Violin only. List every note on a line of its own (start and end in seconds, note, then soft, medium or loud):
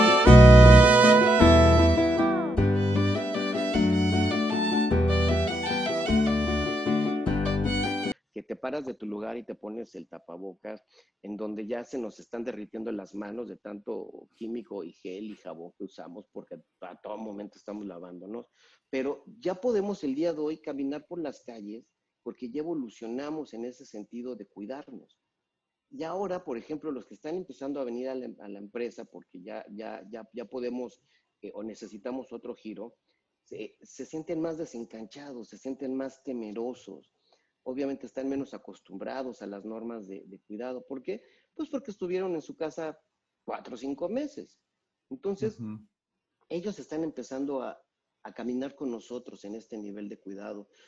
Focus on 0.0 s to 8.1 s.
0.00 0.27 D5 loud
0.27 0.99 D#5 medium
1.04 1.12 D#5 medium
1.23 2.14 E5 medium
2.76 2.97 B4 medium
2.96 3.17 D5 medium
3.15 3.36 E5 medium
3.34 3.54 D5 medium
3.55 3.75 E5 medium
3.74 3.91 F#5 medium
3.92 4.32 F#5 medium
4.31 4.51 D5 medium
4.50 4.80 A5 medium
5.09 5.30 D5 medium
5.28 5.49 E5 medium
5.47 5.65 F#5 medium
5.63 5.87 G5 medium
5.63 5.68 A5 medium
5.86 6.07 E5 medium
6.06 6.28 F#5 medium
6.26 7.06 D5 medium
7.45 7.54 D5 medium
7.65 7.85 F#5 medium
7.83 8.05 G5 medium
8.03 8.12 F#5 medium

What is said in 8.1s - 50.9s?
que te paras de tu lugar y te pones el tapabocas, en donde ya se nos están derritiendo las manos de tanto químico y gel y jabón que usamos, porque a todo momento estamos lavándonos. Pero ya podemos el día de hoy caminar por las calles porque ya evolucionamos en ese sentido de cuidarnos. Y ahora, por ejemplo, los que están empezando a venir a la, empresa porque ya, ya, ya, ya podemos eh, o necesitamos otro giro, se, sienten más desencanchados, se sienten más temerosos. Obviamente están menos acostumbrados a las normas de, cuidado. ¿Por qué? Pues porque estuvieron en su casa cuatro o cinco meses. Entonces, ellos están empezando a, a caminar con nosotros en este nivel de cuidado.